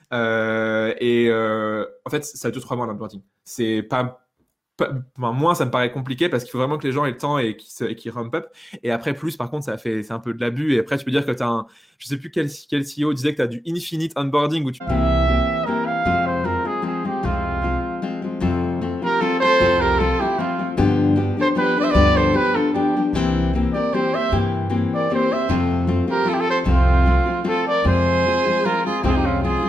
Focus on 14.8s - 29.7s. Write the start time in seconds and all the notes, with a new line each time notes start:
14.87 C2 C3 E3 A#3 C4 G4 E5
15.28 E3 A#3 C4 G4
15.65 E3 A#3 C4 G4 A#4
15.86 F5
16.05 F2 C3 F3 G#3 C4 F4
16.26 C5
16.44 F3 G#3 C4 F4 A#4
16.65 F3 G#3 C4 F4 G#4
16.82 F3 G#3 C4 F4 G#4
17.04 F3 G#3 C4 F4 G4
17.23 C2 F2 C3 F3 G#3 C4 F4
17.62 F3 G#3 C4 F4
18.02 F3 G#3 C4 F4
18.22 F3 G#3 C4 F4
18.40 F2 C3 F3 A3 C4 F4
18.81 F3 A3 C4 F4
19.02 F3 A3 C4 F4 G4 A#4
19.20 F3 A3 C4 F4 A4
19.40 F3 C4 F4 A4 C5
19.44 A3
19.59 C2 F2 C3 F3 A3 C4 F4
19.80 G4 A#4
19.98 F3 A3 C4 F4 A4
20.20 F3 A3 C4 E4 F4 G4
20.38 F3 A3 C4 F4
20.59 F3 A3 C4 F4
20.77 G2 D3 F3 B3 D4 G4
21.16 F3 B3 D4 G4
21.37 F3 B3 D4 G4 A4 C5
21.55 F3 B3 D4 G4 B4
21.76 F3 B3 D4 G4 B4 D5
21.83 C5 E5
21.90 G2 D3 B4 D5
21.94 D2 F3 B3 D4 G4
22.16 A4 C5
22.33 F3 B3 D4 G4 B4
22.54 F3 B3 D4 F4 G4 A4
22.73 F3 B3 D4 G4
22.96 F3 B3 D4 G4
23.13 C2 C3 E3 A#3 C4 G4
23.53 E3 A#3 C4 G4
23.73 A#3 C4 G4 A#4 D5
23.93 E3 A#3 C4 G4 C5
24.14 A#3 C4 G4 C5 E5
24.31 G2 C3 E3 A#3 C4 G4
24.69 E3 A#3 C4 G4
24.95 A#4 D5
25.10 E3 A#3 C4 G4 C5
25.31 A#3 C4 G4 C5 E5
25.49 F2 C3 F3 A3 C4 F4
25.87 F3 A3 C4 F4
26.07 F3 A3 C4 F4 G4 A#4
26.25 F3 A3 C4 F4 A4
26.29 F4
26.33 E4 G4
26.39 F4 A4
26.50 A4 C5
26.64 C2 F2 C3 F3 A3 C4 F4
26.69 C4 F4
27.06 F3 A3 C4 F4
27.26 F3 A3 C4 F4
27.44 F3 A3 C4 F4 A4
27.67 A#4 D5
27.84 F2 C3 F3 G#3 C4 F4 C5
27.88 G#4
28.26 F3 G#3 C4 F4
28.45 F3 G#3 C4 F4
28.65 F3 G#3 C4 F4 A#4
28.86 F3 G#3 C4 F4 G#4
29.03 C2 F2 C3 F3 G#3 C4 F4 G4
29.08 F4 G#4
29.15 D#4 G4
29.25 C#4 F4
29.42 F3 G#3 C4 F4 G#4
29.62 F3 G#3 C4 F4